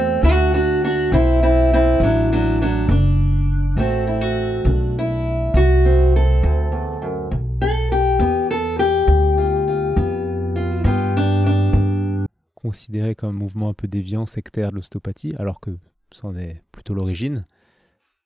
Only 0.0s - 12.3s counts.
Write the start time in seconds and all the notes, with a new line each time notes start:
Already playing: E2 A3 C4 F#4
0.23 D2 D4 F#4
0.54 D4 F#4
0.84 D4 F#4
1.12 B1 D3 C4 E4
1.43 C4 E4
1.73 C4 E4
2.00 A1 D2 F#3 D4
2.32 F#3 D4
2.62 F#3 D4
2.89 F#1 D3 D4
3.77 A1 D2 A3 C4 F#4
4.07 E4
4.21 F#4
4.65 B1 D3 D4
4.99 E4
5.54 C2 D2 F#4
5.85 C4
6.16 A4
6.43 D2
6.72 E2
7.02 F#2
7.31 B1 G2
7.61 A4
7.92 G4
8.19 E2 D3 B3
8.51 A4
8.79 G4
9.07 D2 G2
9.38 F4
9.68 F4
9.96 F2 D3 B3
10.56 F4
10.84 G2 B3 F4 G4
11.17 D4
11.46 D4
11.73 G2 D3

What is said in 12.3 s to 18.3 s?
considérée comme un mouvement un peu déviant, sectaire de l'ostéopathie, alors que c'en est plutôt l'origine.